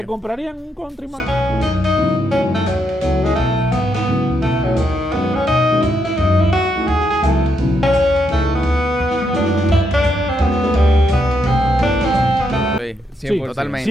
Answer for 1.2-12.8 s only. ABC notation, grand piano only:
X:1
M:3/4
L:1/8
Q:"Swing" 1/4=171
K:Bmix
V:1 name="Grand piano"
z [E,A,DG] z2 [C,F,B,E]2 | [D,G,CF] z3 [F,B,EA]2- | [F,B,EA] z3 [C,F,B,E]2- | [C,F,B,E] [E,A,DG] z2 [D,G,CF] z |
z [D,G,CF] z2 [D,G,CF] z | z [E,A,DG] z2 [F,B,EA] z | [C,F,B,E] z3 [E,A,DG]2 | z4 [E,A,=DF]2 |
[K:C] z4 [_A,^C^F_B] [=A,DG=B]- | [A,DGB] z3 [A,DGB]2 | [B,EAc] z3 [_A,^C^F_B] [=A,DG=B] |]